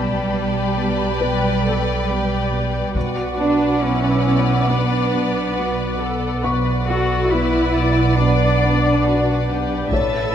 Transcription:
Already playing: B1 G3 B3 G4 B4 D5 G5 A5 B5
0.34 B3
0.77 B3
1.20 B2 B4
1.64 B2 A4
2.08 B3 G4
2.51 B2
2.94 B1 B2 F#4 B4 D5 F#5 D6, taiko
3.38 B3 D4
3.81 B3 C#4 E4
4.25 B3
4.69 B2 B3 D4
5.13 B2
5.56 B3 F#4
6.00 B2 A4
6.43 B1 B2 B4 D5 F#5 C#6
6.87 B3 F#4 A4
7.30 B3 E4 B4
7.74 B3 D5
8.17 B2 D4 D5
8.61 B2
9.04 B3 F#4
9.47 B2 G4
9.91 A1 A2 A4 B4 C#5 E5 A5 E6 A6, taiko

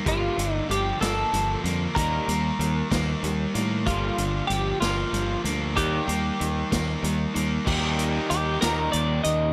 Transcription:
Already playing: A#3
0.05 G1 G2 D3 G3 F4, kick, closed hi-hat
0.38 G1 G2 D3, closed hi-hat
0.52 D#4
0.69 G1 G2 D3 F3 G4, closed hi-hat
1.00 G1 G2 D3 A#3 A4, snare, closed hi-hat
1.31 G1 G2 D3 F3, closed hi-hat
1.64 F2 G2 D3 A#3, closed hi-hat
1.95 D#2 D#3 G3 A#3 A#4, kick, closed hi-hat
2.28 D#2 D#3 G3 A#3, closed hi-hat
2.59 D#2 D#3 G3, closed hi-hat
2.90 D#2 D#3 G3 A#3, kick, snare, closed hi-hat
3.23 D#2 D#3 G3, closed hi-hat
3.54 A2 D#3 G3 A#3, closed hi-hat
3.86 G1 G2 D3 G3 F4, kick, closed hi-hat
4.18 G1 G2 D3, closed hi-hat
4.47 G1 G2 D3 F3 G4, closed hi-hat
4.81 G1 G2 D3 A#3 F4, snare, closed hi-hat
5.13 G1 G2 D3 F3, closed hi-hat
5.44 D2 G2 D3 A#3, closed hi-hat
5.76 D#2 D#3 G3 A#3 G4, kick, closed hi-hat
6.07 D#2 D#3 G3 A#3, closed hi-hat
6.40 D#2 D#3 G3, closed hi-hat
6.71 D#2 D#3 G3 A#3, kick, snare, closed hi-hat
7.03 D#2 D#3 G3, closed hi-hat
7.34 D#2 D#3 G3 A#3, closed hi-hat
7.64 D#2 D#3 G3 A#3 D#4 G4, kick, crash
7.99 closed hi-hat
8.30 D#2 G4, closed hi-hat
8.60 D#2 D#3 G3 A#3 D#4 G4 A#4, snare, closed hi-hat
8.92 D#2 D5, closed hi-hat
9.24 D#2 D#5, closed hi-hat

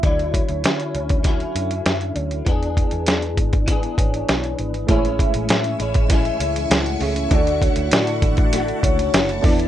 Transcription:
0.03 D2 D3 F#3 E4 D5, kick, closed hi-hat
0.19 closed hi-hat
0.33 C#5, kick, closed hi-hat
0.49 D2, closed hi-hat
0.63 D3 F#3 C#4 E4, snare, closed hi-hat
0.80 closed hi-hat
0.95 D2, closed hi-hat
1.09 kick, closed hi-hat
1.23 D3 F#3 E5, kick, snare, closed hi-hat
1.27 C#4 E4
1.40 closed hi-hat
1.55 F#2, closed hi-hat
1.71 closed hi-hat
1.86 F#2, snare, closed hi-hat
2.01 closed hi-hat
2.15 D2 C#5, closed hi-hat
2.31 closed hi-hat
2.45 E2 E3 B3 G#4, kick, closed hi-hat
2.49 D4 G#4
2.63 closed hi-hat
2.77 kick, closed hi-hat
2.91 E2, closed hi-hat
3.06 snare, closed hi-hat
3.22 closed hi-hat
3.37 G#2, kick, closed hi-hat
3.53 kick, closed hi-hat
3.66 E3 B3, kick, closed hi-hat
3.70 D4 G#4
3.83 closed hi-hat
3.98 G#1 C#5, kick, closed hi-hat
4.14 closed hi-hat
4.29 B1, snare, closed hi-hat
4.44 closed hi-hat
4.59 G#1 B4, closed hi-hat
4.74 closed hi-hat
4.87 A1 A2 E3 G#3 A3 C#4 E4 G#4 C#5 G#5 C#6 E6, kick, closed hi-hat
4.91 E4 C5
4.98 C#5
5.05 closed hi-hat
5.19 E5, kick, closed hi-hat
5.34 A1, closed hi-hat
5.49 A2 E5, snare, closed hi-hat
5.64 closed hi-hat
5.79 A1 G#3 C#4 E4 C#5, closed hi-hat
5.94 kick, closed hi-hat
6.09 A2 E3 G#3 E5, kick, snare, closed hi-hat
6.13 C#4 E4
6.25 closed hi-hat
6.40 C#2, closed hi-hat
6.56 closed hi-hat
6.70 C#2 F#5, snare, closed hi-hat
6.86 closed hi-hat
7.00 C#2 A3 C#4 E4 G#4 C#5 E5, open hi-hat
7.16 closed hi-hat
7.28 D2 D3 A3 D4 F#5, kick, closed hi-hat
7.32 F#4 A4 D5 A5
7.47 closed hi-hat
7.62 C#5, kick, closed hi-hat
7.76 D2, closed hi-hat
7.91 A2 D3 A3 F#4 D5, snare, closed hi-hat
8.07 closed hi-hat
8.22 A1, kick, closed hi-hat
8.37 kick, closed hi-hat
8.53 A3 F#4, snare, closed hi-hat
8.68 closed hi-hat
8.83 C#2 C#5, kick, closed hi-hat
8.99 closed hi-hat
9.14 F#1, snare, closed hi-hat
9.29 closed hi-hat
9.41 E2 B3 D4 E4 A4 B4 E5 B5, kick, open hi-hat
9.46 E3 B3 D5
9.59 closed hi-hat

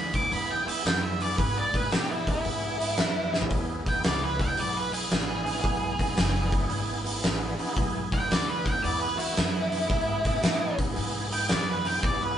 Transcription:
Already playing: D2 B3 E4 G#4 B5
0.14 B3 E4 G#4 D6, kick, open hi-hat
0.30 E2 B3 E4 G#4 B5, open hi-hat
0.51 G5
0.66 B3 E4 G#4 E5, muted upright bass stroke, open hi-hat
0.85 F#2 B3 E4 G#4 G5, snare, open hi-hat
1.03 E5
1.20 B3 E4 G#4 D5, open hi-hat
1.37 G#2 B3 E4 G#4 B4, kick, open hi-hat
1.58 D5
1.73 B3 E4 G#4 B4, kick, open hi-hat
1.89 B2 B3 E4 G4 G#4, snare, open hi-hat
2.09 E4
2.27 B3 E4 G#4, muted upright bass stroke, kick, open hi-hat
2.44 G#2 B3 E4 G#4, open hi-hat
2.80 B3 E4 G#4, open hi-hat
2.97 F#2 B3 E4 B4, snare, open hi-hat
3.32 B3 E4 G#4, snare
3.42 floor tom
3.50 E2 B3 E4 G#4, kick, open hi-hat
3.85 B3 E4 G#4 G5, kick, open hi-hat
4.04 C#2 B3 E4 G#4 D5, snare, open hi-hat
4.23 B4
4.39 B3 E4 G#4 G5, kick, open hi-hat
4.57 B1 B3 E4 G#4 D5, open hi-hat
4.77 B4
4.93 B3 E4 G#4, open hi-hat
5.11 A1 B3 E4 G#4, snare, open hi-hat
5.44 B3 E4 G#4, open hi-hat
5.63 B1 B3 E4 G#4, kick, open hi-hat
5.99 B3 E4 G#4, kick, open hi-hat
6.15 F#1 B3 E4 G#4, snare, open hi-hat
6.49 B3 E4 G#4, kick, open hi-hat
6.67 G#1 B3 E4 G#4, open hi-hat
7.03 B3 E4 G#4, open hi-hat
7.20 B3 E4 G#4, open hi-hat
7.24 A1, snare
7.59 B3 E4 G#4, muted upright bass stroke, open hi-hat
7.76 B1 B3 E4 G#4, kick, open hi-hat
8.11 B3 E4 G#4 G5, kick, open hi-hat
8.29 D2 B3 E4 G#4 D5, snare, open hi-hat
8.48 B4
8.64 B3 E4 G#4 G5, kick, open hi-hat
8.82 E2 B3 E4 G#4 D5, open hi-hat
9.00 B4
9.15 B3 E4 F#4, open hi-hat
9.33 B3 E4 G#4, open hi-hat
9.37 F#2, snare
9.70 B3 E4 G#4, open hi-hat
9.89 G#2 B3 E4 G#4, kick, open hi-hat
10.25 B3 E4 G#4, kick, open hi-hat
10.43 A2 B3 E4 G#4, snare, open hi-hat
10.77 B3 E4 G#4, kick, open hi-hat
10.93 B3 E4 G#4, open hi-hat
10.98 G#2
11.30 B3 E4 G#4 G5, open hi-hat
11.47 F#2 B3 E4 G#4 D5, snare, open hi-hat
11.69 B4
11.84 B3 E4 G#4 G5, open hi-hat
12.03 E2 B3 E4 G#4 D5, kick, open hi-hat
12.23 B4

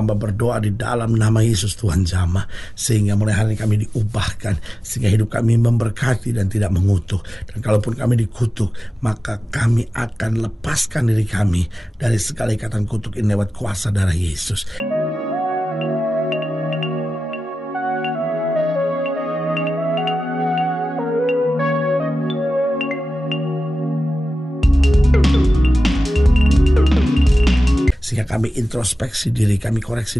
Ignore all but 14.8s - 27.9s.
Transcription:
Already playing: C#5
14.80 claves
14.90 D#3 A#3 C#4 F#4 D#5
15.31 F#5
15.71 E5
15.81 claves
16.32 D#5, claves
16.42 claves
16.73 claves
16.83 claves
17.33 claves
17.74 F#5
18.04 claves
18.15 E3 B3 G#4 E5
18.55 D#5
18.76 C#5
19.06 claves
19.16 D#5
19.56 claves
19.67 claves
19.77 E5
19.97 F#5, claves
20.07 claves
20.58 claves
20.98 A#4
21.19 B4
21.29 claves
21.39 D#3 A#3 F#4
21.59 C#5
22.00 D#5
22.20 C#5
22.30 claves
22.81 claves
22.91 claves
23.31 claves
24.63 C#2 C#3 E3 G#3 B3 C#4, kick, closed hi-hat, claves
24.73 closed hi-hat
24.83 G#4, closed hi-hat, claves
24.94 C#2, kick, closed hi-hat
25.04 B3, closed hi-hat
25.14 high tom, claves
25.24 C#4, snare, closed hi-hat
25.29 closed hi-hat
25.34 F#4, high tom, claves
25.44 G#1, kick, closed hi-hat
25.54 B1 D#4, closed hi-hat
25.65 claves
25.75 G#1 B3, closed hi-hat
25.85 C#4, snare, closed hi-hat, claves
25.88 closed hi-hat
25.92 G#1, closed hi-hat
25.95 closed hi-hat
26.05 G#4, closed hi-hat
26.15 C#2, closed hi-hat, claves
26.25 B3, kick, closed hi-hat
26.35 closed hi-hat, claves
26.41 claves
26.46 C#4, claves
26.51 closed hi-hat, claves
26.56 C#2 F#4, kick, closed hi-hat
26.66 closed hi-hat, claves
26.76 D#4, closed hi-hat, high tom
26.86 closed hi-hat, claves
26.91 snare
26.96 B3, snare, closed hi-hat, high tom
27.01 snare
27.06 C#4, closed hi-hat
27.17 C#2, closed hi-hat, claves
27.22 claves
27.27 B1 G#4, kick, closed hi-hat, claves
27.29 closed hi-hat
27.32 closed hi-hat, claves
27.34 closed hi-hat
27.37 closed hi-hat, claves
27.40 claves
27.44 B3, snare, closed hi-hat, claves
27.47 claves
27.50 claves
27.54 closed hi-hat, claves
27.67 C#4, closed hi-hat, claves
27.77 F#4, closed hi-hat
27.87 D#2 F#3 A#3 D#4, kick, closed hi-hat, claves

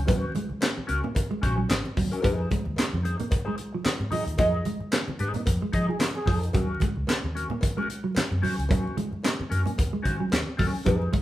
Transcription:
0.05 D#2 F#3 C4 F4 B4, kick, closed hi-hat, cowbell, muted conga, low conga
0.16 C#4 F#4 C5
0.23 muted clean electric guitar stroke
0.35 G#3, closed hi-hat, high conga
0.49 muted clean electric guitar stroke, muted fingered electric bass stroke, high conga
0.61 A#3, muted clean electric guitar stroke, snare, clap, closed hi-hat, cowbell, muted conga
0.76 muted clean electric guitar stroke, muted fingered electric bass stroke, high conga
0.87 C#2 C#4 F#4 A#4, muted clean electric guitar stroke, closed hi-hat
1.03 A#3, muted clean electric guitar stroke, low conga
1.15 kick, closed hi-hat, cowbell, muted conga, high conga
1.30 G#3, muted clean electric guitar stroke, muted conga
1.42 A#1 C#4 F#4 C5, muted clean electric guitar stroke, kick, closed hi-hat
1.58 F#3, muted clean electric guitar stroke
1.69 G#1, muted clean electric guitar stroke, snare, clap, closed hi-hat, cowbell, muted conga, high conga
1.83 muted clean electric guitar stroke, muted conga
1.97 D#2 F#3, kick, open hi-hat, high conga, low conga
2.12 C#4 F#4 A#4, closed hi-hat
2.22 F2 F3 D4 G4 C5, kick, closed hi-hat, cowbell, low conga
2.33 D#4 G#4
2.39 muted clean electric guitar stroke
2.51 G#3, kick, closed hi-hat, high conga
2.64 D#2, muted clean electric guitar stroke, high conga
2.76 A#3, muted clean electric guitar stroke, muted fingered electric bass stroke, snare, clap, closed hi-hat, cowbell
2.93 F2, muted conga, high conga
3.03 D#4 G#4 C5, muted clean electric guitar stroke, closed hi-hat
3.18 A#3, muted clean electric guitar stroke, closed hi-hat, low conga
3.29 muted clean electric guitar stroke, kick, closed hi-hat, cowbell, high conga
3.45 G#3 D#4 G#4 C5
3.57 muted clean electric guitar stroke, closed hi-hat
3.73 F3, muted clean electric guitar stroke
3.84 muted clean electric guitar stroke, muted fingered electric bass stroke, snare, clap, closed hi-hat, cowbell, high conga
3.99 G#2, muted clean electric guitar stroke, muted conga
4.11 F3 D#4 G#4 D#5, open hi-hat, high conga, low conga
4.26 D#2, muted clean electric guitar stroke, closed hi-hat
4.38 F2 F3 D#4 G#4 D#5, kick, closed hi-hat, cowbell, muted conga, low conga
4.55 muted clean electric guitar stroke
4.65 G#3, closed hi-hat, high conga
4.80 muted clean electric guitar stroke, muted fingered electric bass stroke, high conga
4.92 A#3, muted clean electric guitar stroke, snare, clap, closed hi-hat, cowbell
5.08 muted fingered electric bass stroke, muted clean electric guitar stroke, muted conga, high conga
5.19 G#2 D#4 G#4 C5, muted clean electric guitar stroke, closed hi-hat
5.34 A#3, muted clean electric guitar stroke, closed hi-hat, low conga
5.46 F2, kick, closed hi-hat, cowbell, high conga
5.61 G#3, muted clean electric guitar stroke, muted conga
5.72 F3 D#4 G#4 D#5, muted clean electric guitar stroke, kick, closed hi-hat
5.88 F3 G#4, muted clean electric guitar stroke
5.99 muted clean electric guitar stroke, snare, clap, closed hi-hat, cowbell, muted conga, high conga
6.14 G#4, muted clean electric guitar stroke, muted conga
6.26 F2 F3 D#4 G#4 C5, kick, open hi-hat, high conga, low conga
6.43 muted clean electric guitar stroke, closed hi-hat
6.53 D#2 F#3 C#4 F#4 A#4, kick, closed hi-hat, cowbell, low conga
6.70 muted clean electric guitar stroke
6.80 G#3, kick, closed hi-hat, high conga
6.95 C#2, muted clean electric guitar stroke, high conga
7.07 A#3, muted clean electric guitar stroke, muted fingered electric bass stroke, snare, clap, closed hi-hat, cowbell, muted conga
7.24 D#2, muted conga, high conga
7.35 C#4 F#4 A#4, muted clean electric guitar stroke, closed hi-hat
7.49 A#3, muted clean electric guitar stroke, low conga
7.61 muted clean electric guitar stroke, kick, closed hi-hat, cowbell, muted conga, high conga
7.77 G#3 C#4 F#4 A#4, muted conga
7.90 muted clean electric guitar stroke, closed hi-hat
8.03 F#3, muted clean electric guitar stroke
8.15 muted clean electric guitar stroke, muted fingered electric bass stroke, snare, clap, closed hi-hat, cowbell, muted conga, high conga
8.30 F#2, muted clean electric guitar stroke, muted conga
8.42 F#3 C#4 F#4 C5, open hi-hat, high conga, low conga
8.57 C#2, muted clean electric guitar stroke, closed hi-hat
8.69 D#2 F#3 C#4 F#4 C5, kick, closed hi-hat, cowbell, muted conga, low conga
8.86 muted clean electric guitar stroke, muted conga
8.97 G#3, closed hi-hat, high conga
9.11 muted clean electric guitar stroke, muted fingered electric bass stroke, high conga
9.23 A#3, muted clean electric guitar stroke, snare, clap, closed hi-hat, cowbell, muted conga
9.37 muted clean electric guitar stroke, muted fingered electric bass stroke, muted conga, high conga
9.50 F#2 C#4 F#4 A#4, muted clean electric guitar stroke, closed hi-hat
9.64 A#3, muted clean electric guitar stroke, closed hi-hat, low conga
9.78 D#2, kick, closed hi-hat, cowbell, high conga
9.91 G#3, muted clean electric guitar stroke
10.02 D#3 C#4 F#4 C5, muted clean electric guitar stroke, kick, closed hi-hat
10.18 F#3, muted clean electric guitar stroke
10.31 D#2, muted clean electric guitar stroke, snare, clap, closed hi-hat, cowbell, high conga
10.46 muted clean electric guitar stroke
10.57 D#2 F#3 C#4 F#4 A#4, kick, open hi-hat, high conga, low conga
10.73 muted clean electric guitar stroke
10.85 F2 F3 D4 G4 B4, kick, closed hi-hat, cowbell, low conga
10.96 D#4 G#4 C5
11.01 muted clean electric guitar stroke, muted conga
11.12 G#3, kick, closed hi-hat, high conga

